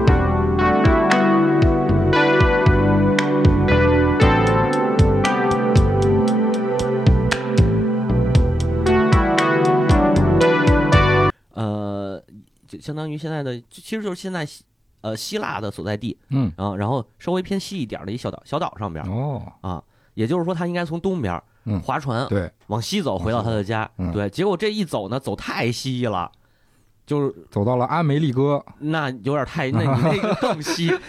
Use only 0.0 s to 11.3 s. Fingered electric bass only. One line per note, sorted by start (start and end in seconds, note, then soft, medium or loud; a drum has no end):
0.08 0.69 E1 medium
0.86 muted fingered electric bass stroke soft
1.62 muted fingered electric bass stroke soft
1.89 2.09 F#1 medium
2.41 muted fingered electric bass stroke soft
2.67 3.07 G1 medium
3.45 3.65 F#1 medium
3.70 4.11 E1 medium
4.22 4.62 A1 loud
4.99 5.20 G1 medium
5.51 muted fingered electric bass stroke soft
5.76 6.17 G1 medium
6.80 muted fingered electric bass stroke soft
7.07 7.27 B1 medium
7.32 muted fingered electric bass stroke soft
7.59 7.79 A1 medium
8.09 8.30 B1 medium
8.35 8.97 E1 medium
9.13 muted fingered electric bass stroke soft
9.90 muted fingered electric bass stroke soft
10.16 10.37 F#1 medium
10.68 muted fingered electric bass stroke soft
10.94 11.30 G1 medium